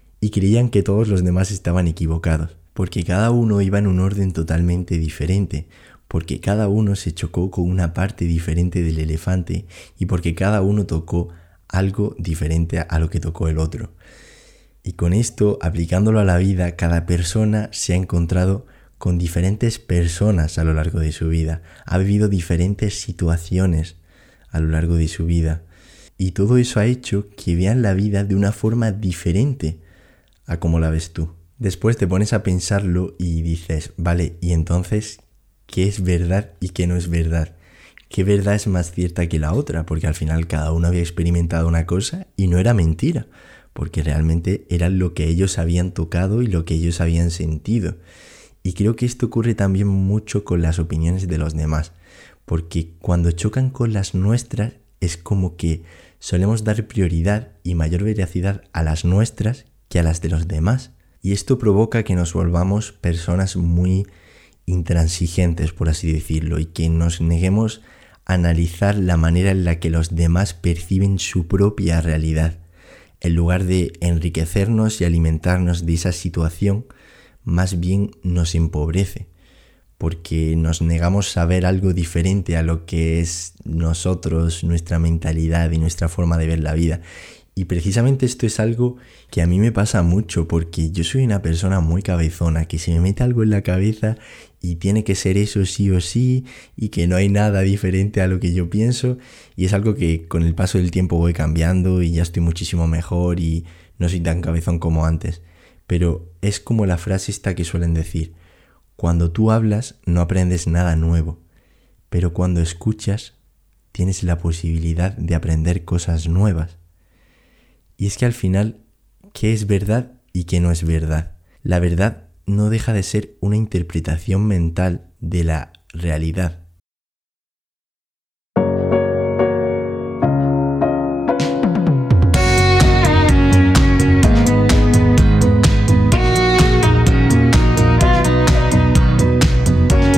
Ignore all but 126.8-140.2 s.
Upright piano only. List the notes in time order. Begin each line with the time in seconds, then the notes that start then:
128.56 F#1 F#2 A#3 F#4 C#5
128.91 A#3 F#4 C#5
129.39 A#3 F#4 C#5
130.22 C#2 C#3 C#4 F4 D#5
130.81 C#4 F4 D#5
131.28 C#4 F4 B4
132.34 A#3 F#4 C#5
132.82 A#3 F#4 D#5
134.24 G#2 B3 G#4 D#5
134.71 B3 G#4 D#5
136.12 A#2 A#3 F#4 D#5
136.59 A#3 F#4 G#4
138.01 B2 B3 F#4 D#5
138.49 B3 F#4 D5
138.55 D#5
139.90 A#3 F#4 C#5